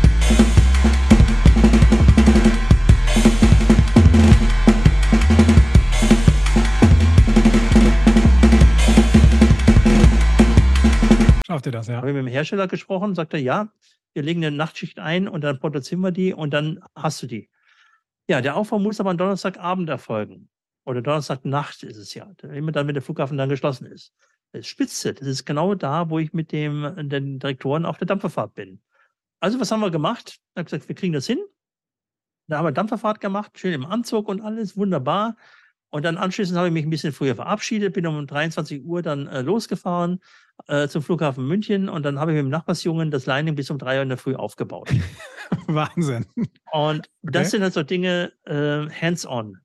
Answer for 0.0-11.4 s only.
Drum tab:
RD |x-------x---x---x---x---x---x---|x---x-x-x-x---x-x-x-x-x-x---x---|x-------x---x---x-x---x-x---xxxx|x---x---x---x---x---x---x-x-x---|
HH |----o---------------------------|--------------------------------|----o---------------------------|--------------------------------|
SD |------o-o---------o-----o---o---|--o-o-o---o-----o-o-o-o---------|------o-o---o---o-o-----o---oooo|--o-----o-o-------o---o-o-o-----|
BD |o-----------o-------------o-----|o-------o-----o-------------o---|o-------------o-----o-----o-----|o-----------o---------------o---|

RD |x-------x---x---x---x---x---x---|x---x-x-x---xxxx----x-x-----x-x-|x-------x---x---x-x---x-x---xxxx|x---x---x---x---x---x---x-x-x---|
HH |----o---------------------------|--------------------------------|----o---------------------------|--------------------------------|
SD |------o-o---------o-----o---o---|--o-o-o-o-o--ooo----o-o-----o-o-|------o-o---o---o-o-----o---oooo|--o-----o-o-------o---o-o-o-----|
BD |o-----------o-------------o-----|o-------------------------------|o-------------o-----o-----o-----|o-----------o---------------o---|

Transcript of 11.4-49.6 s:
Schafft ihr das, ja. Habe ich mit dem Hersteller gesprochen, sagt er, ja, wir legen eine Nachtschicht ein und dann produzieren wir die und dann hast du die. Ja, der Aufbau muss aber am Donnerstagabend erfolgen. Oder Donnerstagnacht ist es ja, immer dann, wenn der Flughafen dann geschlossen ist. Das ist spitze. Das ist genau da, wo ich mit dem, den Direktoren auf der Dampferfahrt bin. Also, was haben wir gemacht? Ich habe gesagt, wir kriegen das hin. Da haben wir Dampferfahrt gemacht, schön im Anzug und alles, wunderbar. Und dann anschließend habe ich mich ein bisschen früher verabschiedet, bin um 23 Uhr dann äh, losgefahren äh, zum Flughafen München und dann habe ich mit dem Nachbarsjungen das Lining bis um drei Uhr in der Früh aufgebaut. Wahnsinn. Und das okay. sind halt so Dinge äh, hands-on.